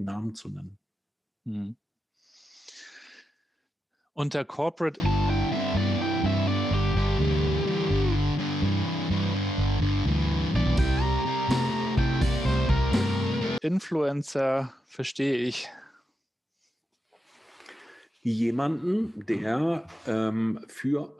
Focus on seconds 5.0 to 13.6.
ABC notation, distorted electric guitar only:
X:1
M:4/4
L:1/8
Q:"Swing" 1/4=84
K:C
V:1 name="Distorted electric guitar" clef=bass
[G,,D,] [G,,D,] [G,,E,] [G,,E,] [G,,D,] [G,,D,] [G,,E,] [G,,E,] | [G,,D,] [G,,D,] [G,,E,] [G,,E,] [G,,D,] [G,,D,] [G,,E,] [G,,E,] | [C,G,] [C,G,] [C,A,] [C,A,] [C,G,] [C,G,] [C,A,] [C,A,] |]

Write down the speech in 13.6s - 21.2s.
Influencer verstehe ich jemanden, der ähm, für